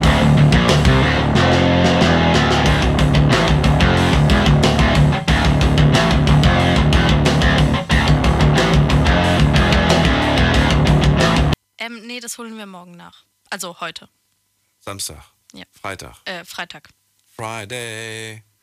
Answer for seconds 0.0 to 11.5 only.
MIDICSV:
0, 0, Header, 1, 6, 480
1, 0, Start_track
1, 0, Key_signature, -1, "minor"
1, 0, Tempo, 656455
1, 31, Time_signature, 4, 2, 24, 8
1, 8434, End_track
2, 0, Start_track
2, 0, Title_t, "Distorted electric guitar"
2, 0, Program_c, 0, 30
2, 40, Note_on_c, 0, 38, 118
2, 148, Note_off_c, 0, 38, 0
2, 156, Note_on_c, 0, 38, 65
2, 264, Note_off_c, 0, 38, 0
2, 273, Note_on_c, 0, 38, 78
2, 391, Note_off_c, 0, 38, 0
2, 394, Note_on_c, 0, 46, 104
2, 505, Note_off_c, 0, 46, 0
2, 514, Note_on_c, 0, 38, 63
2, 632, Note_off_c, 0, 38, 0
2, 639, Note_on_c, 0, 48, 97
2, 747, Note_off_c, 0, 48, 0
2, 755, Note_on_c, 0, 38, 108
2, 863, Note_off_c, 0, 38, 0
2, 872, Note_on_c, 0, 38, 71
2, 990, Note_off_c, 0, 38, 0
2, 997, Note_on_c, 0, 41, 107
2, 1465, Note_off_c, 0, 41, 0
2, 1469, Note_on_c, 0, 40, 113
2, 1701, Note_off_c, 0, 40, 0
2, 1716, Note_on_c, 0, 38, 93
2, 1935, Note_off_c, 0, 38, 0
2, 1944, Note_on_c, 0, 38, 103
2, 2054, Note_off_c, 0, 38, 0
2, 2062, Note_on_c, 0, 38, 66
2, 2176, Note_off_c, 0, 38, 0
2, 2185, Note_on_c, 0, 38, 67
2, 2288, Note_off_c, 0, 38, 0
2, 2296, Note_on_c, 0, 38, 60
2, 2413, Note_off_c, 0, 38, 0
2, 2416, Note_on_c, 0, 45, 85
2, 2534, Note_off_c, 0, 45, 0
2, 2539, Note_on_c, 0, 38, 69
2, 2651, Note_off_c, 0, 38, 0
2, 2660, Note_on_c, 0, 38, 77
2, 2774, Note_off_c, 0, 38, 0
2, 2777, Note_on_c, 0, 41, 95
2, 3016, Note_off_c, 0, 41, 0
2, 3025, Note_on_c, 0, 38, 60
2, 3140, Note_off_c, 0, 38, 0
2, 3143, Note_on_c, 0, 40, 88
2, 3256, Note_off_c, 0, 40, 0
2, 3259, Note_on_c, 0, 38, 72
2, 3379, Note_off_c, 0, 38, 0
2, 3387, Note_on_c, 0, 38, 66
2, 3501, Note_off_c, 0, 38, 0
2, 3509, Note_on_c, 0, 38, 102
2, 3619, Note_off_c, 0, 38, 0
2, 3628, Note_on_c, 0, 38, 64
2, 3742, Note_off_c, 0, 38, 0
2, 3865, Note_on_c, 0, 38, 101
2, 3976, Note_off_c, 0, 38, 0
2, 3985, Note_on_c, 0, 38, 66
2, 4100, Note_off_c, 0, 38, 0
2, 4108, Note_on_c, 0, 38, 73
2, 4222, Note_off_c, 0, 38, 0
2, 4230, Note_on_c, 0, 38, 69
2, 4338, Note_off_c, 0, 38, 0
2, 4341, Note_on_c, 0, 45, 81
2, 4458, Note_off_c, 0, 45, 0
2, 4470, Note_on_c, 0, 38, 73
2, 4590, Note_off_c, 0, 38, 0
2, 4600, Note_on_c, 0, 38, 74
2, 4712, Note_off_c, 0, 38, 0
2, 4715, Note_on_c, 0, 41, 93
2, 4945, Note_off_c, 0, 41, 0
2, 4957, Note_on_c, 0, 38, 63
2, 5071, Note_off_c, 0, 38, 0
2, 5074, Note_on_c, 0, 40, 100
2, 5185, Note_off_c, 0, 40, 0
2, 5191, Note_on_c, 0, 38, 74
2, 5297, Note_off_c, 0, 38, 0
2, 5306, Note_on_c, 0, 38, 70
2, 5408, Note_off_c, 0, 38, 0
2, 5416, Note_on_c, 0, 38, 98
2, 5527, Note_off_c, 0, 38, 0
2, 5535, Note_on_c, 0, 38, 70
2, 5650, Note_off_c, 0, 38, 0
2, 5777, Note_on_c, 0, 38, 92
2, 5887, Note_off_c, 0, 38, 0
2, 5896, Note_on_c, 0, 38, 68
2, 6015, Note_off_c, 0, 38, 0
2, 6024, Note_on_c, 0, 38, 81
2, 6131, Note_off_c, 0, 38, 0
2, 6139, Note_on_c, 0, 38, 68
2, 6250, Note_off_c, 0, 38, 0
2, 6253, Note_on_c, 0, 45, 97
2, 6374, Note_off_c, 0, 45, 0
2, 6376, Note_on_c, 0, 38, 81
2, 6495, Note_off_c, 0, 38, 0
2, 6504, Note_on_c, 0, 38, 78
2, 6618, Note_off_c, 0, 38, 0
2, 6621, Note_on_c, 0, 41, 92
2, 6855, Note_off_c, 0, 41, 0
2, 6858, Note_on_c, 0, 38, 65
2, 6971, Note_off_c, 0, 38, 0
2, 6974, Note_on_c, 0, 40, 102
2, 7089, Note_off_c, 0, 40, 0
2, 7098, Note_on_c, 0, 40, 100
2, 7331, Note_off_c, 0, 40, 0
2, 7334, Note_on_c, 0, 38, 96
2, 7577, Note_off_c, 0, 38, 0
2, 7580, Note_on_c, 0, 40, 101
2, 7700, Note_off_c, 0, 40, 0
2, 7706, Note_on_c, 0, 38, 97
2, 7820, Note_off_c, 0, 38, 0
2, 7829, Note_on_c, 0, 38, 61
2, 7930, Note_off_c, 0, 38, 0
2, 7939, Note_on_c, 0, 38, 70
2, 8051, Note_off_c, 0, 38, 0
2, 8059, Note_on_c, 0, 38, 63
2, 8176, Note_off_c, 0, 38, 0
2, 8179, Note_on_c, 0, 45, 86
2, 8300, Note_off_c, 0, 45, 0
2, 8304, Note_on_c, 0, 38, 70
2, 8415, Note_off_c, 0, 38, 0
2, 8434, End_track
3, 0, Start_track
3, 0, Title_t, "Picked electric bass"
3, 0, Program_c, 1, 34
3, 26, Note_on_c, 1, 26, 94
3, 138, Note_off_c, 1, 26, 0
3, 142, Note_on_c, 1, 26, 80
3, 258, Note_off_c, 1, 26, 0
3, 264, Note_on_c, 1, 26, 74
3, 378, Note_off_c, 1, 26, 0
3, 382, Note_on_c, 1, 34, 85
3, 497, Note_off_c, 1, 34, 0
3, 507, Note_on_c, 1, 26, 85
3, 620, Note_off_c, 1, 26, 0
3, 624, Note_on_c, 1, 36, 90
3, 738, Note_off_c, 1, 36, 0
3, 746, Note_on_c, 1, 26, 90
3, 859, Note_off_c, 1, 26, 0
3, 865, Note_on_c, 1, 26, 83
3, 979, Note_off_c, 1, 26, 0
3, 986, Note_on_c, 1, 29, 90
3, 1438, Note_off_c, 1, 29, 0
3, 1473, Note_on_c, 1, 28, 99
3, 1694, Note_off_c, 1, 28, 0
3, 1711, Note_on_c, 1, 26, 91
3, 1933, Note_off_c, 1, 26, 0
3, 1944, Note_on_c, 1, 26, 85
3, 2058, Note_off_c, 1, 26, 0
3, 2065, Note_on_c, 1, 26, 73
3, 2178, Note_off_c, 1, 26, 0
3, 2186, Note_on_c, 1, 26, 68
3, 2299, Note_off_c, 1, 26, 0
3, 2303, Note_on_c, 1, 26, 67
3, 2417, Note_off_c, 1, 26, 0
3, 2429, Note_on_c, 1, 33, 99
3, 2540, Note_off_c, 1, 33, 0
3, 2546, Note_on_c, 1, 26, 63
3, 2658, Note_off_c, 1, 26, 0
3, 2663, Note_on_c, 1, 26, 76
3, 2777, Note_off_c, 1, 26, 0
3, 2783, Note_on_c, 1, 29, 94
3, 3009, Note_off_c, 1, 29, 0
3, 3019, Note_on_c, 1, 26, 71
3, 3135, Note_off_c, 1, 26, 0
3, 3142, Note_on_c, 1, 28, 98
3, 3256, Note_off_c, 1, 28, 0
3, 3264, Note_on_c, 1, 26, 74
3, 3378, Note_off_c, 1, 26, 0
3, 3390, Note_on_c, 1, 26, 86
3, 3498, Note_off_c, 1, 26, 0
3, 3502, Note_on_c, 1, 26, 87
3, 3617, Note_off_c, 1, 26, 0
3, 3623, Note_on_c, 1, 26, 67
3, 3737, Note_off_c, 1, 26, 0
3, 3864, Note_on_c, 1, 26, 85
3, 3978, Note_off_c, 1, 26, 0
3, 3982, Note_on_c, 1, 26, 75
3, 4097, Note_off_c, 1, 26, 0
3, 4102, Note_on_c, 1, 26, 72
3, 4217, Note_off_c, 1, 26, 0
3, 4227, Note_on_c, 1, 26, 73
3, 4340, Note_off_c, 1, 26, 0
3, 4347, Note_on_c, 1, 33, 102
3, 4460, Note_off_c, 1, 33, 0
3, 4468, Note_on_c, 1, 26, 71
3, 4580, Note_off_c, 1, 26, 0
3, 4586, Note_on_c, 1, 26, 71
3, 4699, Note_off_c, 1, 26, 0
3, 4704, Note_on_c, 1, 29, 93
3, 4930, Note_off_c, 1, 29, 0
3, 4942, Note_on_c, 1, 26, 76
3, 5058, Note_off_c, 1, 26, 0
3, 5065, Note_on_c, 1, 28, 107
3, 5179, Note_off_c, 1, 28, 0
3, 5186, Note_on_c, 1, 26, 72
3, 5300, Note_off_c, 1, 26, 0
3, 5304, Note_on_c, 1, 26, 75
3, 5419, Note_off_c, 1, 26, 0
3, 5423, Note_on_c, 1, 26, 85
3, 5538, Note_off_c, 1, 26, 0
3, 5547, Note_on_c, 1, 26, 75
3, 5661, Note_off_c, 1, 26, 0
3, 5786, Note_on_c, 1, 26, 90
3, 5900, Note_off_c, 1, 26, 0
3, 5907, Note_on_c, 1, 26, 78
3, 6021, Note_off_c, 1, 26, 0
3, 6026, Note_on_c, 1, 26, 75
3, 6141, Note_off_c, 1, 26, 0
3, 6148, Note_on_c, 1, 26, 72
3, 6254, Note_off_c, 1, 26, 0
3, 6259, Note_on_c, 1, 33, 96
3, 6377, Note_off_c, 1, 33, 0
3, 6387, Note_on_c, 1, 26, 77
3, 6501, Note_off_c, 1, 26, 0
3, 6508, Note_on_c, 1, 26, 77
3, 6622, Note_off_c, 1, 26, 0
3, 6629, Note_on_c, 1, 29, 91
3, 6854, Note_off_c, 1, 29, 0
3, 6869, Note_on_c, 1, 26, 77
3, 6983, Note_off_c, 1, 26, 0
3, 6992, Note_on_c, 1, 28, 94
3, 7104, Note_off_c, 1, 28, 0
3, 7113, Note_on_c, 1, 28, 90
3, 7337, Note_off_c, 1, 28, 0
3, 7351, Note_on_c, 1, 26, 84
3, 7576, Note_off_c, 1, 26, 0
3, 7592, Note_on_c, 1, 28, 84
3, 7705, Note_off_c, 1, 28, 0
3, 7708, Note_on_c, 1, 26, 94
3, 7823, Note_off_c, 1, 26, 0
3, 7829, Note_on_c, 1, 26, 81
3, 7943, Note_off_c, 1, 26, 0
3, 7952, Note_on_c, 1, 26, 71
3, 8065, Note_off_c, 1, 26, 0
3, 8070, Note_on_c, 1, 26, 69
3, 8184, Note_off_c, 1, 26, 0
3, 8194, Note_on_c, 1, 33, 91
3, 8306, Note_off_c, 1, 33, 0
3, 8310, Note_on_c, 1, 26, 73
3, 8424, Note_off_c, 1, 26, 0
3, 8434, End_track
4, 0, Start_track
4, 0, Title_t, "Muted distorted electric guitar strokes"
4, 3750, Note_on_c, 9, 29, 62
4, 3824, Note_off_c, 9, 29, 0
4, 5658, Note_on_c, 9, 29, 64
4, 5731, Note_off_c, 9, 29, 0
4, 8434, End_track
5, 0, Start_track
5, 0, Title_t, "Muted picked electric bass strokes"
5, 3750, Note_on_c, 9, 29, 37
5, 3823, Note_off_c, 9, 29, 0
5, 5667, Note_on_c, 9, 29, 42
5, 5740, Note_off_c, 9, 29, 0
5, 8434, End_track
6, 0, Start_track
6, 0, Title_t, "Drums"
6, 25, Note_on_c, 9, 36, 110
6, 25, Note_on_c, 9, 46, 67
6, 98, Note_off_c, 9, 36, 0
6, 98, Note_off_c, 9, 46, 0
6, 383, Note_on_c, 9, 36, 109
6, 456, Note_off_c, 9, 36, 0
6, 499, Note_on_c, 9, 46, 65
6, 505, Note_on_c, 9, 38, 119
6, 572, Note_off_c, 9, 46, 0
6, 578, Note_off_c, 9, 38, 0
6, 622, Note_on_c, 9, 36, 119
6, 696, Note_off_c, 9, 36, 0
6, 989, Note_on_c, 9, 38, 71
6, 1062, Note_off_c, 9, 38, 0
6, 1109, Note_on_c, 9, 38, 56
6, 1182, Note_off_c, 9, 38, 0
6, 1349, Note_on_c, 9, 38, 69
6, 1422, Note_off_c, 9, 38, 0
6, 1469, Note_on_c, 9, 38, 92
6, 1542, Note_off_c, 9, 38, 0
6, 1712, Note_on_c, 9, 38, 97
6, 1785, Note_off_c, 9, 38, 0
6, 1832, Note_on_c, 9, 38, 80
6, 1905, Note_off_c, 9, 38, 0
6, 1944, Note_on_c, 9, 36, 98
6, 1947, Note_on_c, 9, 46, 69
6, 2017, Note_off_c, 9, 36, 0
6, 2020, Note_off_c, 9, 46, 0
6, 2064, Note_on_c, 9, 36, 79
6, 2138, Note_off_c, 9, 36, 0
6, 2185, Note_on_c, 9, 36, 83
6, 2190, Note_on_c, 9, 46, 59
6, 2258, Note_off_c, 9, 36, 0
6, 2263, Note_off_c, 9, 46, 0
6, 2304, Note_on_c, 9, 36, 81
6, 2377, Note_off_c, 9, 36, 0
6, 2427, Note_on_c, 9, 46, 71
6, 2433, Note_on_c, 9, 38, 91
6, 2500, Note_off_c, 9, 46, 0
6, 2507, Note_off_c, 9, 38, 0
6, 2544, Note_on_c, 9, 36, 84
6, 2617, Note_off_c, 9, 36, 0
6, 2663, Note_on_c, 9, 36, 81
6, 2664, Note_on_c, 9, 46, 50
6, 2736, Note_off_c, 9, 36, 0
6, 2737, Note_off_c, 9, 46, 0
6, 2783, Note_on_c, 9, 36, 98
6, 2856, Note_off_c, 9, 36, 0
6, 2903, Note_on_c, 9, 46, 81
6, 2976, Note_off_c, 9, 46, 0
6, 3021, Note_on_c, 9, 36, 75
6, 3094, Note_off_c, 9, 36, 0
6, 3142, Note_on_c, 9, 36, 103
6, 3142, Note_on_c, 9, 46, 56
6, 3215, Note_off_c, 9, 36, 0
6, 3215, Note_off_c, 9, 46, 0
6, 3263, Note_on_c, 9, 36, 93
6, 3336, Note_off_c, 9, 36, 0
6, 3383, Note_on_c, 9, 46, 76
6, 3390, Note_on_c, 9, 38, 105
6, 3456, Note_off_c, 9, 46, 0
6, 3463, Note_off_c, 9, 38, 0
6, 3502, Note_on_c, 9, 36, 96
6, 3575, Note_off_c, 9, 36, 0
6, 3618, Note_on_c, 9, 46, 62
6, 3622, Note_on_c, 9, 36, 88
6, 3691, Note_off_c, 9, 46, 0
6, 3695, Note_off_c, 9, 36, 0
6, 3862, Note_on_c, 9, 46, 76
6, 3863, Note_on_c, 9, 36, 99
6, 3935, Note_off_c, 9, 46, 0
6, 3936, Note_off_c, 9, 36, 0
6, 3983, Note_on_c, 9, 36, 78
6, 4056, Note_off_c, 9, 36, 0
6, 4102, Note_on_c, 9, 46, 55
6, 4104, Note_on_c, 9, 36, 86
6, 4175, Note_off_c, 9, 46, 0
6, 4177, Note_off_c, 9, 36, 0
6, 4224, Note_on_c, 9, 36, 84
6, 4297, Note_off_c, 9, 36, 0
6, 4345, Note_on_c, 9, 46, 67
6, 4351, Note_on_c, 9, 38, 97
6, 4418, Note_off_c, 9, 46, 0
6, 4424, Note_off_c, 9, 38, 0
6, 4466, Note_on_c, 9, 36, 87
6, 4539, Note_off_c, 9, 36, 0
6, 4586, Note_on_c, 9, 36, 82
6, 4590, Note_on_c, 9, 46, 57
6, 4659, Note_off_c, 9, 36, 0
6, 4663, Note_off_c, 9, 46, 0
6, 4705, Note_on_c, 9, 36, 105
6, 4778, Note_off_c, 9, 36, 0
6, 4824, Note_on_c, 9, 46, 71
6, 4897, Note_off_c, 9, 46, 0
6, 4945, Note_on_c, 9, 36, 76
6, 5018, Note_off_c, 9, 36, 0
6, 5065, Note_on_c, 9, 36, 105
6, 5067, Note_on_c, 9, 46, 57
6, 5138, Note_off_c, 9, 36, 0
6, 5140, Note_off_c, 9, 46, 0
6, 5184, Note_on_c, 9, 36, 90
6, 5257, Note_off_c, 9, 36, 0
6, 5302, Note_on_c, 9, 46, 80
6, 5309, Note_on_c, 9, 38, 102
6, 5375, Note_off_c, 9, 46, 0
6, 5382, Note_off_c, 9, 38, 0
6, 5423, Note_on_c, 9, 36, 102
6, 5496, Note_off_c, 9, 36, 0
6, 5542, Note_on_c, 9, 46, 54
6, 5545, Note_on_c, 9, 36, 84
6, 5616, Note_off_c, 9, 46, 0
6, 5618, Note_off_c, 9, 36, 0
6, 5784, Note_on_c, 9, 46, 70
6, 5786, Note_on_c, 9, 36, 90
6, 5857, Note_off_c, 9, 46, 0
6, 5859, Note_off_c, 9, 36, 0
6, 5906, Note_on_c, 9, 36, 87
6, 5979, Note_off_c, 9, 36, 0
6, 6027, Note_on_c, 9, 36, 95
6, 6029, Note_on_c, 9, 46, 54
6, 6100, Note_off_c, 9, 36, 0
6, 6102, Note_off_c, 9, 46, 0
6, 6148, Note_on_c, 9, 36, 85
6, 6221, Note_off_c, 9, 36, 0
6, 6266, Note_on_c, 9, 46, 67
6, 6273, Note_on_c, 9, 38, 95
6, 6340, Note_off_c, 9, 46, 0
6, 6346, Note_off_c, 9, 38, 0
6, 6388, Note_on_c, 9, 36, 90
6, 6461, Note_off_c, 9, 36, 0
6, 6508, Note_on_c, 9, 36, 77
6, 6511, Note_on_c, 9, 46, 51
6, 6581, Note_off_c, 9, 36, 0
6, 6584, Note_off_c, 9, 46, 0
6, 6629, Note_on_c, 9, 36, 103
6, 6702, Note_off_c, 9, 36, 0
6, 6756, Note_on_c, 9, 46, 76
6, 6829, Note_off_c, 9, 46, 0
6, 6871, Note_on_c, 9, 36, 81
6, 6944, Note_off_c, 9, 36, 0
6, 6991, Note_on_c, 9, 36, 99
6, 6997, Note_on_c, 9, 46, 57
6, 7065, Note_off_c, 9, 36, 0
6, 7070, Note_off_c, 9, 46, 0
6, 7111, Note_on_c, 9, 36, 103
6, 7184, Note_off_c, 9, 36, 0
6, 7234, Note_on_c, 9, 46, 81
6, 7240, Note_on_c, 9, 38, 120
6, 7307, Note_off_c, 9, 46, 0
6, 7313, Note_off_c, 9, 38, 0
6, 7349, Note_on_c, 9, 36, 94
6, 7422, Note_off_c, 9, 36, 0
6, 7473, Note_on_c, 9, 46, 59
6, 7546, Note_off_c, 9, 46, 0
6, 7588, Note_on_c, 9, 36, 94
6, 7661, Note_off_c, 9, 36, 0
6, 7708, Note_on_c, 9, 36, 92
6, 7711, Note_on_c, 9, 46, 74
6, 7781, Note_off_c, 9, 36, 0
6, 7784, Note_off_c, 9, 46, 0
6, 7828, Note_on_c, 9, 36, 85
6, 7901, Note_off_c, 9, 36, 0
6, 7949, Note_on_c, 9, 36, 97
6, 7954, Note_on_c, 9, 46, 60
6, 8022, Note_off_c, 9, 36, 0
6, 8027, Note_off_c, 9, 46, 0
6, 8070, Note_on_c, 9, 36, 84
6, 8143, Note_off_c, 9, 36, 0
6, 8189, Note_on_c, 9, 46, 75
6, 8196, Note_on_c, 9, 38, 102
6, 8262, Note_off_c, 9, 46, 0
6, 8269, Note_off_c, 9, 38, 0
6, 8310, Note_on_c, 9, 36, 82
6, 8383, Note_off_c, 9, 36, 0
6, 8434, End_track
0, 0, End_of_file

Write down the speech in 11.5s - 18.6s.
Ähm, nee, das holen wir morgen nach. Also heute. Samstag, Ja. Freitag, Äh, Freitag. Friday,